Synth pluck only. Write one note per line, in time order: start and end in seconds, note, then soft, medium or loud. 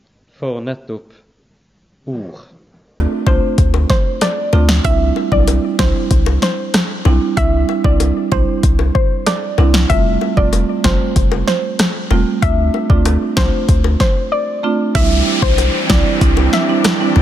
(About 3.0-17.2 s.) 3.27 3.36 C5 medium
3.90 3.99 C5 medium
4.22 4.66 D5 medium
4.85 4.94 E5 loud
5.32 5.42 D5 medium
5.79 5.89 C5 medium
6.43 6.52 C5 medium
7.37 7.47 E5 loud
7.85 7.94 D5 medium
8.32 8.41 C5 medium
8.95 9.04 C5 medium
9.26 9.71 D5 medium
9.90 9.99 E5 loud
10.37 10.47 D5 medium
10.84 10.94 C5 medium
11.47 11.57 C5 medium
12.42 12.52 E5 loud
12.90 12.99 D5 medium
13.37 13.47 C5 medium
14.00 14.10 C5 medium
14.32 14.76 D5 medium
14.95 15.05 E5 loud
15.42 15.61 C5 medium
15.90 16.09 D5 medium
16.53 16.63 E5 medium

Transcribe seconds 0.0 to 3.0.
for nettopp ord,